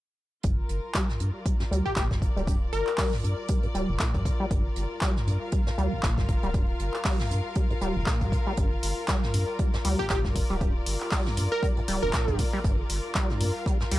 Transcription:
0.43 analog synth bass G1, acid bass G2, string section F4, kick, closed hi-hat
0.53 string section A#4
0.69 analog synth bass G1, closed hi-hat
0.94 acid bass G3, kick, snare, clap, closed hi-hat
1.09 acid bass G2, snare
1.20 analog synth bass G2, acid bass A#2, closed hi-hat
1.34 string section D5
1.45 acid bass G3, kick, closed hi-hat
1.60 acid bass G2, snare
1.71 analog synth bass D2, acid bass G3, closed hi-hat
1.86 acid bass G1, digital synth lead G4
1.96 analog synth bass G1, acid bass A#2, digital synth lead G4, kick, snare, clap, closed hi-hat
2.11 acid bass G2, kick, snare
2.22 acid bass A#2, kick, closed hi-hat
2.36 analog synth bass D1, acid bass G3, closed hi-hat
2.47 acid bass G2, kick, closed hi-hat
2.73 analog synth bass G1, digital synth lead A#4, closed hi-hat
2.87 clap
2.98 acid bass G3, kick, snare, clap, open hi-hat
3.12 acid bass G2, snare
3.24 analog synth bass G2, acid bass A#2, closed hi-hat
3.48 acid bass G3, kick, closed hi-hat
3.63 acid bass G2, closed hi-hat
3.74 analog synth bass D1, acid bass G3, closed hi-hat
3.89 analog synth bass F1, acid bass G1
3.99 acid bass A#2, kick, snare, clap, closed hi-hat
4.14 analog synth bass A#1, acid bass G2, kick, closed hi-hat
4.25 acid bass A#2, kick, closed hi-hat
4.40 acid bass G3
4.51 analog synth bass G1, acid bass G2, kick, closed hi-hat
4.76 analog synth bass G1, closed hi-hat
5.01 acid bass G3, kick, snare, clap, closed hi-hat
5.16 acid bass G2, snare
5.27 analog synth bass G2, acid bass A#2, closed hi-hat
5.41 string section F5
5.52 acid bass G3, kick, closed hi-hat
5.66 acid bass G2, snare
5.78 analog synth bass D2, acid bass G3, closed hi-hat
5.92 acid bass G1
6.03 analog synth bass G1, acid bass A#2, kick, snare, clap, closed hi-hat
6.18 acid bass G2, kick, snare
6.28 acid bass A#2, kick, closed hi-hat
6.43 analog synth bass D1, acid bass G3, closed hi-hat
6.54 acid bass G2, kick, closed hi-hat
6.79 analog synth bass G1, closed hi-hat
6.94 clap
7.05 acid bass G3, kick, snare, clap, open hi-hat
7.19 acid bass G2, snare
7.30 analog synth bass G2, acid bass A#2, closed hi-hat
7.55 acid bass G3, kick, closed hi-hat
7.70 acid bass G2, closed hi-hat
7.81 analog synth bass D1, acid bass G3, closed hi-hat
7.96 analog synth bass F1, acid bass G1
8.06 acid bass A#2, kick, snare, clap, closed hi-hat
8.21 analog synth bass A#1, acid bass G2, kick, closed hi-hat
8.32 acid bass A#2, kick, closed hi-hat
8.47 acid bass G3
8.57 analog synth bass G1, acid bass G2, kick, closed hi-hat
8.83 analog synth bass G1, closed hi-hat, open hi-hat
9.08 acid bass G3, kick, snare, clap, closed hi-hat
9.23 acid bass G2, snare
9.34 analog synth bass G2, acid bass A#2, closed hi-hat, open hi-hat
9.48 string section D5
9.59 acid bass G3, kick, closed hi-hat
9.73 acid bass G2, snare
9.85 analog synth bass D2, acid bass G3, closed hi-hat, open hi-hat
9.99 acid bass G1, digital synth lead G4
10.10 analog synth bass G1, acid bass A#2, digital synth lead G4, kick, snare, clap, closed hi-hat
10.25 acid bass G2, kick, snare
10.35 acid bass A#2, kick, closed hi-hat, open hi-hat
10.50 analog synth bass D1, acid bass G3, closed hi-hat
10.61 acid bass G2, kick, closed hi-hat
10.86 analog synth bass G1, closed hi-hat, open hi-hat
11.00 clap
11.11 acid bass G3, kick, snare, clap, open hi-hat
11.25 acid bass G2, snare
11.37 analog synth bass G2, acid bass A#2, closed hi-hat, open hi-hat
11.52 digital synth lead A#4
11.63 acid bass G3, kick, closed hi-hat
11.77 acid bass G2, closed hi-hat
11.88 analog synth bass D1, acid bass G3, closed hi-hat, open hi-hat
12.03 analog synth bass F1, acid bass G1, digital synth lead A#4
12.13 acid bass A#2, kick, snare, clap, closed hi-hat
12.28 analog synth bass A#1, acid bass G2, kick, closed hi-hat
12.38 acid bass A#2, kick, closed hi-hat, open hi-hat
12.53 acid bass G3
12.64 analog synth bass G1, acid bass G2, kick, closed hi-hat
12.89 analog synth bass G1, closed hi-hat, open hi-hat
13.15 acid bass G3, kick, snare, clap, closed hi-hat
13.30 acid bass G2, snare
13.41 analog synth bass G2, acid bass A#2, closed hi-hat, open hi-hat
13.54 string section F5
13.66 acid bass G3, kick, closed hi-hat
13.80 acid bass G2, snare
13.91 analog synth bass D2, acid bass G3, closed hi-hat, open hi-hat

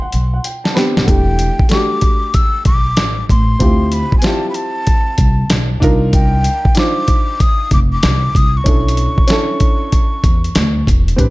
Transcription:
Already playing: flute C6
0.02 grand piano F#5, muted upright bass stroke
0.12 upright bass B1, closed hi-hat
0.34 grand piano F#5
0.44 grand piano G5, closed hi-hat
0.64 grand piano A5, snare
0.74 grand piano B3 C4 D4 G4 B5, snare, closed hi-hat
0.97 upright bass B1, snare
1.04 grand piano A3 D4, flute F#5
1.08 upright bass E1, grand piano E4 G4, flute G5, kick, closed hi-hat
1.39 closed hi-hat
1.59 kick
1.69 grand piano A3 D4 F#4 G4, flute D6, snare, closed hi-hat
2.01 kick, closed hi-hat
2.34 flute E6, kick, closed hi-hat
2.65 upright bass B1, flute D6, kick, closed hi-hat
2.97 upright bass A1, snare, closed hi-hat
3.29 upright bass A1, flute C6, kick, closed hi-hat
3.59 upright bass D2, grand piano C4 E4 F4 G4, kick, closed hi-hat
3.92 flute B5, closed hi-hat
4.12 kick
4.18 grand piano C4, flute G#5, closed hi-hat
4.24 grand piano E4 F4 G4, flute A5, snare
4.50 flute B5
4.54 flute A5, closed hi-hat
4.87 kick, closed hi-hat
5.18 upright bass C2, kick, closed hi-hat
5.50 upright bass B1, snare, closed hi-hat
5.80 upright bass C2, grand piano D4 D#4 F4 A#4, kick, closed hi-hat
6.13 flute G5, kick, closed hi-hat
6.44 closed hi-hat
6.65 kick
6.75 grand piano D4 D#4 F4 C5, flute D6, snare, closed hi-hat
7.08 kick, closed hi-hat
7.40 flute D#6, kick, closed hi-hat
7.71 upright bass F1, flute D6, kick, closed hi-hat
7.92 flute D6
8.03 upright bass C2, snare, closed hi-hat
8.35 upright bass C2, flute D#6, kick, closed hi-hat
8.57 flute C#6
8.64 upright bass B1, grand piano C#4 D4 E4 A4, kick, closed hi-hat
8.88 closed hi-hat
8.97 closed hi-hat
9.18 kick
9.27 grand piano C#4 D4 E4 A4, snare, closed hi-hat
9.60 kick, closed hi-hat
9.92 kick, closed hi-hat
10.24 upright bass E2, kick, closed hi-hat
10.44 closed hi-hat
10.55 upright bass D2, snare, closed hi-hat
10.87 upright bass E1, kick, closed hi-hat
11.08 closed hi-hat
11.16 upright bass A1, grand piano C4 D4 G4 B4, kick, closed hi-hat

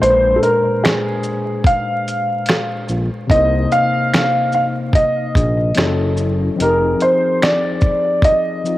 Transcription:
Already playing: tine electric piano A#2
0.00 analog synth bass A#1, tine electric piano G#3 D4 B4, upright piano C5, closed hi-hat
0.10 tine electric piano C5
0.36 upright piano A4
0.43 upright piano A#4, closed hi-hat, shaker
0.84 upright piano G#4, finger snap, snare, closed hi-hat
1.23 shaker
1.64 upright piano F5, kick, closed hi-hat
2.08 closed hi-hat, shaker
2.46 finger snap, snare, closed hi-hat
2.89 analog synth bass A#1, shaker
3.27 analog synth bass C2, tine electric piano C3 A#3, upright piano D#5, kick
3.31 tine electric piano D#4 C5, closed hi-hat
3.72 upright piano F5, closed hi-hat, shaker
4.13 finger snap, snare, closed hi-hat
4.52 upright piano F5, shaker
4.93 upright piano D#5, kick, closed hi-hat
5.35 analog synth bass A#1, kick, closed hi-hat, shaker
5.75 analog synth bass F#1, tine electric piano F#3 C#4 E4, finger snap, snare, closed hi-hat
5.79 tine electric piano G#4
5.85 tine electric piano A4
6.17 shaker
6.56 analog synth bass F1, tine electric piano F3 C4
6.60 tine electric piano D#4 G4, upright piano A#4, closed hi-hat
6.69 tine electric piano G#4
7.00 upright piano C5, closed hi-hat, shaker
7.42 upright piano D5, finger snap, snare, closed hi-hat
7.81 kick, shaker
8.22 upright piano D#5, kick, closed hi-hat
8.64 tine electric piano F3 C4 D#4 F4, shaker

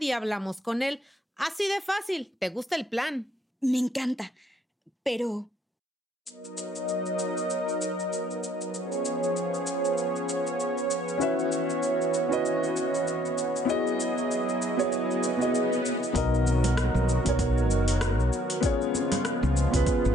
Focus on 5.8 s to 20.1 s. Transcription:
6.25 analog synth pad F#3 B3 D#4 A#4 D#5, shaker
6.45 shaker
6.58 shaker
6.75 shaker
6.88 shaker
7.06 shaker
7.19 shaker
7.37 shaker
7.50 shaker
7.69 shaker
7.82 shaker
8.00 shaker
8.13 shaker
8.31 shaker
8.44 shaker
8.61 shaker
8.73 analog synth pad F3 C#4 G#4 C#5, shaker
8.92 shaker
9.05 shaker
9.23 shaker
9.36 shaker
9.54 shaker
9.67 shaker
9.85 shaker
9.98 shaker
10.16 shaker
10.29 shaker
10.47 shaker
10.60 shaker
10.78 shaker
10.91 shaker
11.08 shaker
11.18 analog synth pad E3 F#4, grand piano C#4 E4 F#4, shaker
11.22 grand piano B4 E5
11.39 shaker
11.52 shaker
11.70 shaker
11.83 shaker
12.01 shaker
12.14 shaker
12.28 grand piano C#4 E4 F#4 B4
12.32 grand piano D#5, shaker
12.46 shaker
12.64 shaker
12.77 shaker
12.95 shaker
13.08 shaker
13.25 shaker
13.38 shaker
13.56 shaker
13.65 analog synth pad F#3 E4 G#4 D#5, grand piano B3 E4 F#4 G#4
13.69 grand piano D#5, shaker
13.87 shaker
14.00 shaker
14.18 shaker
14.31 shaker
14.49 shaker
14.62 shaker
14.77 grand piano B3 E4 F#4 G#4 C#5, shaker
14.91 swell, shaker
15.11 shaker
15.23 shaker
15.37 grand piano B3 E4 F#4 G#4
15.42 grand piano D#5, shaker
15.55 shaker
15.73 shaker
15.86 shaker
16.03 shaker
16.13 fretless electric bass B1, analog synth pad D#3 F#3 B3 F#4 A#4, grand piano B3 D#4 F#4 A#4, kick, open hi-hat, shaker
16.17 grand piano D#5
16.34 shaker
16.47 high conga, shaker
16.64 open hi-hat, low conga, shaker
16.77 cross-stick, open hi-hat, shaker
16.94 fretless electric bass B1, high conga, low conga, shaker
17.09 shaker
17.24 fretless electric bass B1, grand piano B3 D#4 F#4 A#4, kick, open hi-hat, shaker
17.29 grand piano C#5
17.39 kick, open hi-hat, shaker
17.58 shaker
17.70 fretless electric bass F#1, shaker
17.88 open hi-hat, shaker
18.01 cross-stick, open hi-hat, shaker
18.19 fretless electric bass B1, shaker
18.33 shaker
18.50 open hi-hat, shaker
18.61 analog synth pad C#3 G#3 F4, grand piano B3 C#4 F4 G#4, kick, open hi-hat, shaker
18.65 analog synth pad F3, grand piano C#5
18.82 shaker
18.95 high conga, shaker
19.12 cross-stick, open hi-hat, low conga, shaker
19.25 cross-stick, open hi-hat, shaker
19.43 fretless electric bass C#2, high conga, low conga, shaker
19.57 shaker
19.71 fretless electric bass C#2, grand piano B3 C#4 F4 G#4, kick, open hi-hat, shaker
19.76 grand piano B4
19.86 kick, open hi-hat, shaker
20.05 fretless electric bass G#1, shaker

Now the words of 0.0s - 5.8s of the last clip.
y hablamos con él. Así de fácil. ¿Te gusta el plan? Me encanta. Pero...